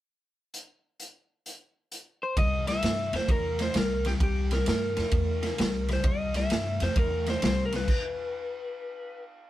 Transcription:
0.54 closed hi-hat medium
1.00 closed hi-hat soft
1.46 closed hi-hat soft
1.92 closed hi-hat medium
2.23 2.38 C5 medium
2.37 2.76 C2 medium
2.37 2.65 C3 medium
2.37 2.65 G3 medium
2.37 2.68 D#5 medium
2.37 kick loud
2.37 ride medium
2.67 2.82 C3 medium
2.67 2.82 G3 medium
2.67 3.15 E5 medium
2.67 snare soft
2.67 ride medium
2.83 3.09 G2 medium
2.83 3.11 C3 medium
2.83 3.11 A3 medium
2.83 snare loud
2.83 ride medium
3.13 3.26 F2 medium
3.13 3.28 C3 medium
3.13 3.28 A3 medium
3.13 3.29 C5 medium
3.13 snare soft
3.13 ride medium
3.28 3.67 E2 medium
3.28 3.57 C3 medium
3.28 3.57 A3 medium
3.28 3.62 A#4 medium
3.28 kick medium
3.28 ride medium
3.59 3.74 C3 medium
3.59 3.74 A3 medium
3.59 3.75 C5 medium
3.59 snare soft
3.59 ride medium
3.74 4.14 C2 medium
3.74 4.03 C3 medium
3.74 4.03 G3 medium
3.74 4.08 A#4 medium
3.74 snare medium
3.74 ride medium
4.05 4.19 C3 medium
4.05 4.20 G3 medium
4.05 4.12 G4 medium
4.05 snare soft
4.05 ride medium
4.20 4.59 C2 medium
4.20 4.48 C3 medium
4.20 4.49 G3 medium
4.20 4.53 G4 medium
4.20 kick loud
4.20 ride medium
4.51 4.66 C3 medium
4.51 4.66 G3 medium
4.51 4.68 A#4 medium
4.51 snare soft
4.51 ride medium
4.66 4.93 G2 medium
4.66 4.94 C3 medium
4.66 4.95 A3 medium
4.66 5.93 A#4 medium
4.66 snare loud
4.66 ride medium
4.97 5.11 F2 medium
4.97 5.11 C3 medium
4.97 5.11 A3 medium
4.97 snare soft
4.97 ride medium
5.12 5.51 E2 medium
5.12 5.40 C3 medium
5.12 5.40 A3 medium
5.12 kick medium
5.12 ride medium
5.43 5.57 C3 medium
5.43 5.57 A3 medium
5.43 snare soft
5.43 ride soft
5.58 5.98 C2 medium
5.58 5.86 C3 medium
5.58 5.86 G3 medium
5.58 snare loud
5.58 ride medium
5.88 6.03 C3 medium
5.88 6.03 G3 medium
5.88 snare soft
5.88 ride soft
5.93 6.07 C5 medium
6.04 6.43 C2 medium
6.04 6.32 C3 medium
6.04 6.32 G3 medium
6.04 6.36 D#5 medium
6.04 kick loud
6.04 ride medium
6.34 6.49 C3 medium
6.34 6.49 G3 medium
6.34 6.83 E5 medium
6.34 snare soft
6.34 ride medium
6.50 6.76 G2 medium
6.50 6.78 C3 medium
6.50 6.79 A3 medium
6.50 snare medium
6.50 ride medium
6.80 6.94 F2 medium
6.80 6.96 C3 medium
6.80 6.96 A3 medium
6.80 6.98 C5 medium
6.80 snare soft
6.80 ride medium
6.96 7.35 E2 medium
6.96 7.24 C3 medium
6.96 7.24 A3 medium
6.96 7.29 A#4 medium
6.96 kick loud
6.96 ride medium
7.26 7.41 C3 medium
7.26 7.42 A3 medium
7.26 7.44 C5 medium
7.26 snare soft
7.26 ride soft
7.42 7.81 C2 medium
7.42 7.70 C3 medium
7.42 7.70 G3 medium
7.42 7.64 C5 medium
7.42 snare loud
7.42 ride medium
7.66 7.74 A#4 medium
7.72 7.87 C3 medium
7.72 7.87 G3 medium
7.72 9.24 B4 medium
7.72 snare soft
7.72 ride medium
7.88 kick medium
7.88 crash medium

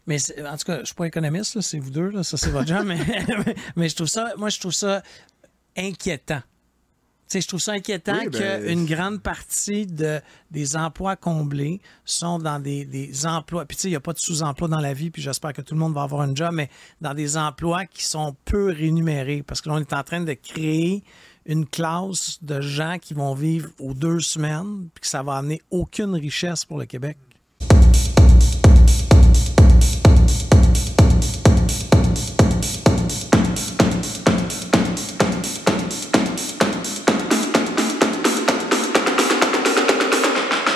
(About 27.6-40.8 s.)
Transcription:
27.70 kick loud
27.70 closed hi-hat medium
27.82 closed hi-hat soft
27.94 open hi-hat loud
28.05 closed hi-hat soft
28.17 kick loud
28.17 closed hi-hat medium
28.29 closed hi-hat soft
28.41 open hi-hat medium
28.52 closed hi-hat soft
28.64 kick loud
28.64 closed hi-hat medium
28.76 closed hi-hat soft
28.88 open hi-hat loud
28.99 closed hi-hat soft
29.11 kick loud
29.11 closed hi-hat medium
29.23 closed hi-hat soft
29.34 open hi-hat medium
29.46 closed hi-hat soft
29.58 kick loud
29.58 closed hi-hat medium
29.70 closed hi-hat soft
29.81 open hi-hat loud
29.93 closed hi-hat soft
30.05 kick loud
30.05 closed hi-hat medium
30.17 closed hi-hat soft
30.28 open hi-hat medium
30.40 closed hi-hat soft
30.52 kick loud
30.52 closed hi-hat medium
30.63 closed hi-hat soft
30.75 open hi-hat loud
30.87 closed hi-hat soft
30.99 kick loud
30.99 closed hi-hat medium
31.10 closed hi-hat soft
31.22 open hi-hat medium
31.34 closed hi-hat soft
31.45 kick loud
31.45 closed hi-hat medium
31.57 closed hi-hat soft
31.69 open hi-hat loud
31.81 closed hi-hat soft
31.92 kick loud
31.92 closed hi-hat medium
32.04 closed hi-hat soft
32.16 open hi-hat medium
32.27 closed hi-hat soft
32.39 kick loud
32.39 closed hi-hat medium
32.51 closed hi-hat soft
32.63 open hi-hat loud
32.74 closed hi-hat soft
32.86 kick loud
32.86 closed hi-hat medium
32.98 closed hi-hat soft
33.09 open hi-hat loud
33.21 closed hi-hat soft
33.33 kick loud
33.33 snare soft
33.33 closed hi-hat medium
33.45 closed hi-hat soft
33.56 open hi-hat loud
33.68 closed hi-hat soft
33.80 kick loud
33.80 snare soft
33.80 closed hi-hat medium
33.91 closed hi-hat soft
34.03 open hi-hat medium
34.15 closed hi-hat soft
34.27 kick loud
34.27 snare medium
34.27 closed hi-hat medium
34.38 closed hi-hat soft
34.50 open hi-hat loud
34.62 closed hi-hat soft
34.74 kick loud
34.74 snare medium
34.74 closed hi-hat medium
34.85 closed hi-hat soft
34.97 open hi-hat medium
35.09 closed hi-hat soft
35.20 kick loud
35.20 snare medium
35.20 closed hi-hat medium
35.32 closed hi-hat soft
35.44 open hi-hat loud
35.55 closed hi-hat soft
35.67 kick loud
35.67 snare medium
35.67 closed hi-hat medium
35.79 closed hi-hat soft
35.91 open hi-hat medium
36.02 closed hi-hat soft
36.14 kick loud
36.14 snare medium
36.14 closed hi-hat medium
36.26 closed hi-hat soft
36.38 open hi-hat loud
36.49 closed hi-hat soft
36.61 kick loud
36.61 snare medium
36.61 closed hi-hat medium
36.73 closed hi-hat soft
36.84 open hi-hat medium
36.96 closed hi-hat soft
37.08 kick loud
37.08 snare medium
37.08 closed hi-hat medium
37.20 closed hi-hat soft
37.31 snare medium
37.31 open hi-hat loud
37.43 closed hi-hat soft
37.55 kick loud
37.55 snare medium
37.55 closed hi-hat medium
37.66 closed hi-hat soft
37.78 snare medium
37.78 open hi-hat medium
37.90 closed hi-hat soft
38.02 kick loud
38.02 snare medium
38.02 closed hi-hat medium
38.13 closed hi-hat soft
38.25 snare medium
38.25 open hi-hat loud
38.37 closed hi-hat soft
38.48 kick loud
38.48 snare medium
38.48 closed hi-hat medium
38.60 closed hi-hat soft
38.72 snare medium
38.72 open hi-hat medium
38.84 closed hi-hat soft
38.95 kick loud
38.95 snare medium
38.95 closed hi-hat medium
39.07 snare medium
39.07 closed hi-hat soft
39.19 snare loud
39.19 open hi-hat loud
39.31 snare medium
39.31 closed hi-hat soft
39.42 kick loud
39.42 snare medium
39.42 closed hi-hat medium
39.54 snare medium
39.54 closed hi-hat soft
39.66 snare loud
39.66 open hi-hat medium
39.77 snare medium
39.77 closed hi-hat soft
39.89 kick loud
39.89 snare loud
39.89 closed hi-hat medium
40.01 snare medium
40.01 closed hi-hat soft
40.13 snare loud
40.13 open hi-hat loud
40.24 snare medium
40.24 closed hi-hat soft
40.36 snare medium
40.52 snare medium
40.67 snare loud

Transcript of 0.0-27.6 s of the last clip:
Mais en tout cas, je suis pas économiste, c'est vous deux, là, ça c'est votre job, mais, mais je trouve ça, moi je trouve ça inquiétant. Tu sais, je trouve ça inquiétant Oui, ben, qu'une grande partie de, des emplois comblés sont dans des, des emplois. Puis tu sais, il n'y a pas de sous-emploi dans la vie, puis j'espère que tout le monde va avoir un job, mais dans des emplois qui sont peu rémunérés. Parce que là, on est en train de créer une classe de gens qui vont vivre aux deux semaines, puis que ça va amener aucune richesse pour le Québec.